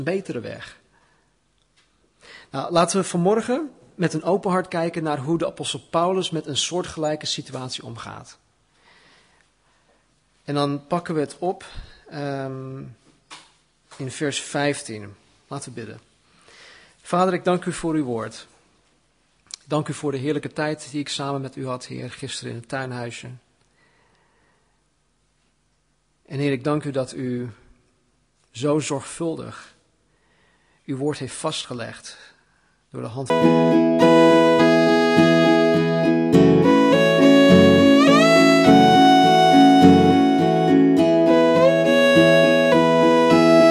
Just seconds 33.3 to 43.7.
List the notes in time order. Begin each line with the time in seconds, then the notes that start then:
Already playing: B3 E4 G#4 B4
33.41 E3 B3 E4 G#4
33.71 B3 E4 G#4
33.99 E3 B3 E4 G#4 B4
34.29 B3 E4 G#4
34.58 E3 B3 E4 G#4
34.86 B3 E4 G#4
35.16 E3 B3 E4 G#4
35.45 B3 E4 G#4
35.74 E3 B3 E4 G#4
36.03 B3 E4 G#4
36.32 F#2 C#3 E3 A3 C#4 F#4
36.62 E3 A3 C#4 F#4 B4
36.91 E3 A3 C#4 F#4 C#5
37.18 E3 A3 C#4 F#4 C#5
37.48 F#2 C#3 E3 A3 C#4 F#4
37.78 E3 A3 C#4 F#4
38.07 E3 A3 C#4 F#4 E5
38.35 E3 A3 C#4 F#4
38.65 F#2 C#3 E3 A3 C#4 F#4 F#5
38.94 E3 A3 C#4 F#4
39.23 E3 A3 C#4 F#4
39.51 E3 A3 C#4 F#4
39.81 F#2 C#3 E3 A3 C#4 F#4
40.10 E3 A3 C#4 F#4
40.38 E3 A3 C#4 F#4
40.68 E3 A3 C#4 F#4
40.97 E3 B3 E4 G#4
41.26 B3 E4 G#4 B4
41.55 E3 B3 E4 G#4 C#5
41.84 B3 E4 G#4 C#5
42.15 E3 B3 E4 G#4
42.43 B3 E4 G#4
42.72 E3 B3 E4 G#4 B4
43.01 B3 E4 G#4
43.30 E3 B3 E4 G#4 E5
43.59 B3 E4 G#4